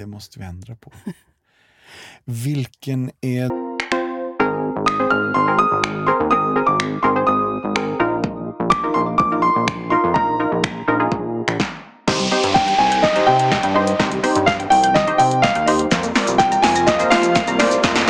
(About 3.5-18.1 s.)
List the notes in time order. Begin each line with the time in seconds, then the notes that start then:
Already playing: C4 F4 A#4
3.80 finger snap
3.92 C4 F4 C5, finger snap
4.39 G#1 C4 G#4 A#4
4.76 G#1
4.86 D#6, finger snap
4.99 C4 G#4 C5
5.10 G#1 F6
5.34 G#1 C6
5.48 C4 G#4 A#4
5.59 D#6
5.72 G#1
5.84 finger snap
6.07 C4 G#4 A#4 C6
6.20 D#2
6.31 G#1 C4 G#4 A#4 D#6
6.56 C4 G#4 A#4
6.67 G#1 D6
6.80 finger snap
7.03 G#1 C4 G#4 A#4 C6
7.16 C4 G#4 C5
7.27 G#1 D#6
7.64 G#1
7.76 C4 G#4 A#4, finger snap
7.99 A#1 D#4 F4 A#4
8.24 kick
8.60 A#1
8.70 D6, finger snap, kick
8.83 D#4 F4 A#4
8.94 A#1 C6
9.18 A#1 D6, kick
9.32 D#4 F4 A#4
9.42 C6
9.56 A#1
9.68 finger snap, kick
9.90 D#4 F4 A#4 C6
10.04 F2
10.14 A#1 D#4 F4 A#4 A#5, kick
10.40 D#4 F4 A#4
10.52 A#1
10.64 finger snap, kick
10.88 A#1 D#4 F4 A#4
11.00 D#4 F4 G#4
11.12 A#1, kick
11.48 A#1, finger snap
11.60 kick, snare
12.07 C2 D#3 D#4 G4 C5, kick, snare, crash, downlifter, riser
12.20 G3, closed hi-hat
12.31 C4 D#4 G4 C5
12.44 G2, closed hi-hat
12.54 G5, kick, snare
12.68 G5, closed hi-hat
12.78 C2 G#5
12.92 G6, closed hi-hat
13.02 D#3 D#5, kick, snare
13.15 D#4 G4 C5, closed hi-hat
13.27 C3 G5
13.39 closed hi-hat
13.52 D#5, kick, snare
13.63 G2 G5, closed hi-hat
13.74 D#4 G4 C5 D#5 C6
13.87 closed hi-hat
13.99 C2 D#3 D#4 G4 C5, kick, snare
14.11 G3, closed hi-hat
14.23 C4 D#4 G4 C5, open hi-hat
14.35 G2, closed hi-hat
14.46 F5, kick, snare
14.60 G5, closed hi-hat
14.70 C2 G5, open hi-hat
14.84 G6, closed hi-hat
14.94 D#3 D#5, kick, snare
15.07 D#4 G4 C5, closed hi-hat
15.18 C3 G5, open hi-hat
15.31 closed hi-hat
15.42 D#5 F5, kick, snare
15.55 D#2 G5, closed hi-hat
15.66 D#4 G4 C5 D#5 C6, open hi-hat
15.79 closed hi-hat
15.91 F2 C3 F3 A#3 F4 A#4 C5, kick, snare, shaker
16.03 A#3, closed hi-hat, shaker
16.15 C4 F4 A#4 D5, snare, open hi-hat, shaker
16.27 C2, closed hi-hat, shaker
16.38 G5, kick, snare, shaker
16.52 A#5, closed hi-hat, shaker
16.62 F2 G#5, snare, open hi-hat, shaker
16.76 A#6, closed hi-hat, shaker
16.87 F3 D#5, kick, snare, shaker
16.99 F4 A#4 C5, closed hi-hat, shaker
17.10 F3 F5, snare, open hi-hat, shaker
17.23 closed hi-hat, shaker
17.36 F5, kick, snare, shaker
17.47 C2 A#5, closed hi-hat, shaker
17.59 F4 A#4 C5 D5 C6, snare, open hi-hat, shaker
17.71 closed hi-hat, shaker
17.83 F2 F3 F4 A#4 D#5, kick, snare, shaker
17.95 A#3, snare, closed hi-hat, shaker